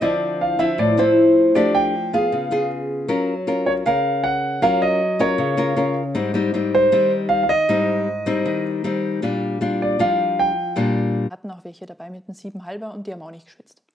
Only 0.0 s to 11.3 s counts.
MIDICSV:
0, 0, Header, 1, 3, 480
1, 0, Start_track
1, 0, Tempo, 383877
1, 20, Time_signature, 4, 2, 24, 8
1, 14127, End_track
2, 0, Start_track
2, 0, Title_t, "Grand piano"
2, 0, Program_c, 0, 0
2, 29, Note_on_c, 0, 74, 80
2, 517, Note_on_c, 0, 77, 78
2, 519, Note_off_c, 0, 74, 0
2, 741, Note_on_c, 0, 76, 83
2, 756, Note_off_c, 0, 77, 0
2, 988, Note_off_c, 0, 76, 0
2, 991, Note_on_c, 0, 74, 89
2, 1233, Note_off_c, 0, 74, 0
2, 1239, Note_on_c, 0, 72, 82
2, 1943, Note_on_c, 0, 74, 85
2, 1972, Note_off_c, 0, 72, 0
2, 2183, Note_on_c, 0, 79, 92
2, 2189, Note_off_c, 0, 74, 0
2, 2629, Note_off_c, 0, 79, 0
2, 2673, Note_on_c, 0, 77, 76
2, 3337, Note_off_c, 0, 77, 0
2, 4581, Note_on_c, 0, 73, 82
2, 4643, Note_off_c, 0, 73, 0
2, 4829, Note_on_c, 0, 77, 91
2, 5297, Note_on_c, 0, 78, 89
2, 5319, Note_off_c, 0, 77, 0
2, 5781, Note_on_c, 0, 77, 91
2, 5794, Note_off_c, 0, 78, 0
2, 6026, Note_on_c, 0, 75, 92
2, 6028, Note_off_c, 0, 77, 0
2, 6510, Note_on_c, 0, 73, 85
2, 6518, Note_off_c, 0, 75, 0
2, 7415, Note_off_c, 0, 73, 0
2, 8435, Note_on_c, 0, 72, 92
2, 8875, Note_off_c, 0, 72, 0
2, 9114, Note_on_c, 0, 77, 91
2, 9272, Note_off_c, 0, 77, 0
2, 9290, Note_on_c, 0, 77, 64
2, 9369, Note_on_c, 0, 75, 105
2, 9379, Note_off_c, 0, 77, 0
2, 10764, Note_off_c, 0, 75, 0
2, 12281, Note_on_c, 0, 74, 76
2, 12508, Note_on_c, 0, 77, 81
2, 12518, Note_off_c, 0, 74, 0
2, 12998, Note_off_c, 0, 77, 0
2, 12998, Note_on_c, 0, 79, 83
2, 13436, Note_off_c, 0, 79, 0
2, 14127, End_track
3, 0, Start_track
3, 0, Title_t, "Nylon-string guitar"
3, 0, Program_c, 1, 24
3, 11, Note_on_c, 1, 50, 69
3, 17, Note_on_c, 1, 53, 53
3, 21, Note_on_c, 1, 60, 58
3, 23, Note_on_c, 1, 64, 61
3, 700, Note_off_c, 1, 53, 0
3, 701, Note_off_c, 1, 60, 0
3, 704, Note_off_c, 1, 64, 0
3, 735, Note_on_c, 1, 53, 52
3, 741, Note_on_c, 1, 60, 59
3, 750, Note_on_c, 1, 64, 62
3, 953, Note_off_c, 1, 50, 0
3, 978, Note_on_c, 1, 45, 69
3, 1180, Note_off_c, 1, 53, 0
3, 1184, Note_off_c, 1, 60, 0
3, 1186, Note_off_c, 1, 64, 0
3, 1217, Note_on_c, 1, 53, 55
3, 1226, Note_on_c, 1, 60, 62
3, 1236, Note_on_c, 1, 64, 66
3, 1903, Note_off_c, 1, 53, 0
3, 1904, Note_off_c, 1, 60, 0
3, 1905, Note_off_c, 1, 64, 0
3, 1916, Note_off_c, 1, 45, 0
3, 1937, Note_on_c, 1, 57, 51
3, 1942, Note_on_c, 1, 53, 63
3, 1946, Note_on_c, 1, 62, 57
3, 1954, Note_on_c, 1, 67, 61
3, 2416, Note_off_c, 1, 57, 0
3, 2419, Note_off_c, 1, 62, 0
3, 2425, Note_off_c, 1, 67, 0
3, 2668, Note_on_c, 1, 59, 56
3, 2675, Note_on_c, 1, 65, 51
3, 2678, Note_on_c, 1, 68, 61
3, 2878, Note_off_c, 1, 53, 0
3, 2905, Note_on_c, 1, 49, 68
3, 3107, Note_off_c, 1, 59, 0
3, 3108, Note_off_c, 1, 65, 0
3, 3111, Note_off_c, 1, 68, 0
3, 3138, Note_on_c, 1, 59, 57
3, 3146, Note_on_c, 1, 65, 57
3, 3153, Note_on_c, 1, 68, 60
3, 3821, Note_off_c, 1, 59, 0
3, 3825, Note_off_c, 1, 65, 0
3, 3828, Note_off_c, 1, 68, 0
3, 3839, Note_off_c, 1, 49, 0
3, 3856, Note_on_c, 1, 54, 66
3, 3857, Note_on_c, 1, 61, 54
3, 3861, Note_on_c, 1, 65, 51
3, 3864, Note_on_c, 1, 70, 61
3, 4167, Note_off_c, 1, 61, 0
3, 4171, Note_off_c, 1, 65, 0
3, 4171, Note_off_c, 1, 70, 0
3, 4340, Note_on_c, 1, 61, 52
3, 4345, Note_on_c, 1, 65, 51
3, 4349, Note_on_c, 1, 70, 59
3, 4782, Note_off_c, 1, 61, 0
3, 4785, Note_off_c, 1, 65, 0
3, 4786, Note_off_c, 1, 70, 0
3, 4795, Note_off_c, 1, 54, 0
3, 4821, Note_on_c, 1, 49, 65
3, 4828, Note_on_c, 1, 61, 51
3, 4838, Note_on_c, 1, 70, 58
3, 5745, Note_off_c, 1, 61, 0
3, 5751, Note_off_c, 1, 70, 0
3, 5758, Note_off_c, 1, 49, 0
3, 5778, Note_on_c, 1, 54, 66
3, 5783, Note_on_c, 1, 61, 58
3, 5786, Note_on_c, 1, 65, 53
3, 5789, Note_on_c, 1, 70, 61
3, 6258, Note_off_c, 1, 61, 0
3, 6261, Note_off_c, 1, 65, 0
3, 6261, Note_off_c, 1, 70, 0
3, 6494, Note_on_c, 1, 61, 58
3, 6501, Note_on_c, 1, 65, 62
3, 6505, Note_on_c, 1, 70, 63
3, 6716, Note_off_c, 1, 54, 0
3, 6730, Note_on_c, 1, 49, 71
3, 6940, Note_off_c, 1, 61, 0
3, 6941, Note_off_c, 1, 65, 0
3, 6945, Note_off_c, 1, 70, 0
3, 6967, Note_on_c, 1, 61, 60
3, 6972, Note_on_c, 1, 65, 57
3, 6978, Note_on_c, 1, 70, 71
3, 7176, Note_off_c, 1, 61, 0
3, 7177, Note_off_c, 1, 65, 0
3, 7181, Note_off_c, 1, 70, 0
3, 7208, Note_on_c, 1, 61, 58
3, 7212, Note_on_c, 1, 65, 57
3, 7220, Note_on_c, 1, 70, 54
3, 7524, Note_off_c, 1, 61, 0
3, 7524, Note_off_c, 1, 65, 0
3, 7530, Note_off_c, 1, 70, 0
3, 7671, Note_off_c, 1, 49, 0
3, 7685, Note_on_c, 1, 44, 71
3, 7686, Note_on_c, 1, 55, 52
3, 7687, Note_on_c, 1, 60, 53
3, 7693, Note_on_c, 1, 63, 58
3, 7893, Note_off_c, 1, 55, 0
3, 7897, Note_off_c, 1, 60, 0
3, 7898, Note_off_c, 1, 63, 0
3, 7927, Note_on_c, 1, 55, 60
3, 7936, Note_on_c, 1, 60, 55
3, 7941, Note_on_c, 1, 63, 64
3, 8136, Note_off_c, 1, 55, 0
3, 8140, Note_off_c, 1, 60, 0
3, 8143, Note_off_c, 1, 63, 0
3, 8174, Note_on_c, 1, 55, 50
3, 8179, Note_on_c, 1, 60, 53
3, 8189, Note_on_c, 1, 63, 56
3, 8619, Note_off_c, 1, 55, 0
3, 8622, Note_off_c, 1, 60, 0
3, 8627, Note_off_c, 1, 63, 0
3, 8629, Note_off_c, 1, 44, 0
3, 8651, Note_on_c, 1, 51, 70
3, 8655, Note_on_c, 1, 55, 58
3, 8657, Note_on_c, 1, 60, 54
3, 8665, Note_on_c, 1, 63, 59
3, 9302, Note_off_c, 1, 55, 0
3, 9304, Note_off_c, 1, 60, 0
3, 9307, Note_off_c, 1, 63, 0
3, 9592, Note_off_c, 1, 51, 0
3, 9612, Note_on_c, 1, 44, 68
3, 9616, Note_on_c, 1, 55, 60
3, 9618, Note_on_c, 1, 60, 58
3, 9625, Note_on_c, 1, 63, 62
3, 10094, Note_off_c, 1, 55, 0
3, 10097, Note_off_c, 1, 60, 0
3, 10100, Note_off_c, 1, 63, 0
3, 10329, Note_on_c, 1, 55, 59
3, 10337, Note_on_c, 1, 60, 62
3, 10340, Note_on_c, 1, 63, 62
3, 10553, Note_off_c, 1, 44, 0
3, 10572, Note_on_c, 1, 51, 69
3, 11017, Note_off_c, 1, 55, 0
3, 11018, Note_off_c, 1, 60, 0
3, 11022, Note_off_c, 1, 63, 0
3, 11055, Note_on_c, 1, 55, 54
3, 11062, Note_on_c, 1, 60, 53
3, 11067, Note_on_c, 1, 63, 57
3, 11512, Note_off_c, 1, 51, 0
3, 11518, Note_off_c, 1, 55, 0
3, 11522, Note_off_c, 1, 60, 0
3, 11524, Note_off_c, 1, 63, 0
3, 11530, Note_on_c, 1, 46, 63
3, 11536, Note_on_c, 1, 55, 55
3, 11542, Note_on_c, 1, 62, 50
3, 11542, Note_on_c, 1, 65, 58
3, 11979, Note_off_c, 1, 55, 0
3, 11980, Note_off_c, 1, 62, 0
3, 11983, Note_off_c, 1, 65, 0
3, 12014, Note_on_c, 1, 55, 50
3, 12023, Note_on_c, 1, 65, 60
3, 12024, Note_on_c, 1, 62, 51
3, 12459, Note_off_c, 1, 55, 0
3, 12461, Note_off_c, 1, 62, 0
3, 12463, Note_off_c, 1, 65, 0
3, 12473, Note_off_c, 1, 46, 0
3, 12494, Note_on_c, 1, 53, 62
3, 12497, Note_on_c, 1, 55, 52
3, 12506, Note_on_c, 1, 62, 58
3, 12506, Note_on_c, 1, 65, 65
3, 13143, Note_off_c, 1, 55, 0
3, 13145, Note_off_c, 1, 62, 0
3, 13148, Note_off_c, 1, 65, 0
3, 13434, Note_off_c, 1, 53, 0
3, 13452, Note_on_c, 1, 46, 68
3, 13458, Note_on_c, 1, 55, 58
3, 13459, Note_on_c, 1, 62, 54
3, 13462, Note_on_c, 1, 65, 54
3, 14127, Note_off_c, 1, 46, 0
3, 14127, Note_off_c, 1, 55, 0
3, 14127, Note_off_c, 1, 62, 0
3, 14127, Note_off_c, 1, 65, 0
3, 14127, End_track
0, 0, End_of_file